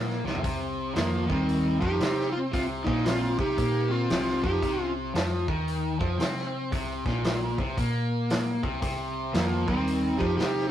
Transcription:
0.00 0.21 A#2 medium
0.00 0.25 A#3 medium
0.10 snare soft
0.25 0.42 C2 medium
0.25 0.42 C3 medium
0.25 snare medium
0.35 floor tom medium
0.43 0.92 C2 medium
0.43 0.94 C3 loud
0.43 kick loud
0.43 open hi-hat soft
0.95 1.27 F2 medium
0.95 1.28 D#3 medium
0.95 1.26 F3 loud
0.95 1.31 A#3 medium
0.95 snare loud
0.95 open hi-hat soft
1.27 1.78 D#2 medium
1.27 1.80 D#3 medium
1.27 kick medium
1.32 1.80 G3 medium
1.32 1.85 C4 medium
1.49 open hi-hat soft
1.80 1.99 F2 medium
1.80 2.00 F3 medium
1.80 2.31 D#4 medium
1.80 2.32 G4 loud
1.80 kick loud
2.00 2.49 C3 medium
2.00 2.52 C4 loud
2.00 snare loud
2.00 open hi-hat medium
2.19 snare soft
2.32 2.38 F4 medium
2.37 2.42 C4 medium
2.52 2.85 C2 medium
2.52 2.85 C3 loud
2.52 2.63 C4 medium
2.52 2.63 F4 loud
2.52 kick loud
2.52 open hi-hat medium
2.84 3.35 A#1 medium
2.84 3.38 A#2 medium
2.84 3.04 A#3 medium
2.84 3.05 D#4 medium
2.84 kick medium
3.05 3.38 C4 medium
3.05 3.40 F4 medium
3.05 snare loud
3.05 open hi-hat medium
3.38 3.56 C2 medium
3.38 3.57 C3 medium
3.38 3.89 D#4 medium
3.38 3.94 G4 loud
3.38 kick loud
3.57 4.06 A#2 medium
3.57 4.10 A#3 medium
3.57 kick medium
3.57 open hi-hat soft
3.90 4.39 C4 medium
3.90 4.45 F4 medium
4.10 4.41 C2 medium
4.10 4.43 C3 loud
4.10 snare loud
4.10 open hi-hat soft
4.28 snare soft
4.41 4.61 F2 medium
4.41 4.63 F3 loud
4.41 4.92 D#4 medium
4.41 4.91 G4 medium
4.41 kick loud
4.62 5.11 C2 medium
4.62 5.14 C3 loud
4.62 kick medium
4.62 open hi-hat soft
5.14 5.46 F2 medium
5.14 5.47 F3 loud
5.14 snare loud
5.14 open hi-hat soft
5.48 5.97 D#2 medium
5.48 5.99 D#3 medium
5.48 kick medium
5.68 open hi-hat soft
5.99 6.18 F2 medium
5.99 6.19 F3 medium
5.99 kick loud
6.19 6.68 C3 medium
6.19 6.71 C4 loud
6.19 snare loud
6.19 open hi-hat medium
6.38 snare soft
6.72 7.03 C2 medium
6.72 7.05 C3 medium
6.72 kick loud
6.72 open hi-hat medium
7.05 7.54 A#1 medium
7.05 7.58 A#2 medium
7.05 kick medium
7.05 snare soft
7.24 snare loud
7.24 open hi-hat medium
7.58 7.76 C2 medium
7.58 7.77 C3 loud
7.58 kick loud
7.77 8.59 A#2 medium
7.77 8.62 A#3 loud
7.77 kick medium
7.77 open hi-hat medium
8.30 snare loud
8.30 open hi-hat medium
8.63 8.81 C2 medium
8.63 8.80 C3 medium
8.63 kick loud
8.82 9.31 C2 medium
8.82 9.34 C3 loud
8.82 kick loud
8.82 open hi-hat medium
9.34 9.66 F2 medium
9.34 9.66 D#3 medium
9.34 9.67 F3 medium
9.34 9.68 A#3 medium
9.34 snare loud
9.34 open hi-hat medium
9.66 10.17 D#2 medium
9.66 10.18 D#3 medium
9.66 10.16 G3 medium
9.66 10.22 C4 medium
9.66 kick loud
9.88 open hi-hat soft
10.17 10.37 F2 medium
10.17 10.38 F3 medium
10.17 10.35 D#4 medium
10.17 10.36 G4 loud
10.17 kick loud
10.36 10.71 C3 medium
10.36 10.71 C4 loud
10.36 10.69 D#4 medium
10.36 10.69 G4 loud
10.36 open hi-hat soft
10.40 snare medium
10.58 snare soft

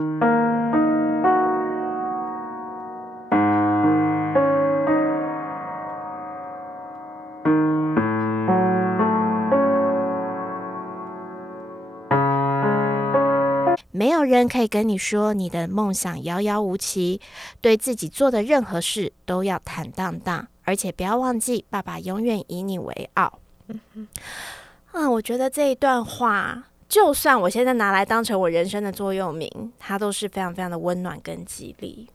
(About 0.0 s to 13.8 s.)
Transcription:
0.00 3.27 D#3 medium
0.21 2.24 A#3 soft
0.73 2.76 D#4 soft
1.24 3.27 F#4 soft
3.32 7.41 G#2 medium
3.83 5.86 D#3 soft
4.35 6.38 C#4 soft
4.87 6.89 D#4 soft
7.45 7.95 D#3 medium
7.97 12.06 A2 medium
8.48 10.51 F#3 soft
8.99 11.03 A3 soft
9.52 11.54 C#4 soft
12.11 13.77 C#3 medium
12.62 13.77 G#3 soft
13.14 13.77 C#4 soft
13.67 13.77 F4 soft

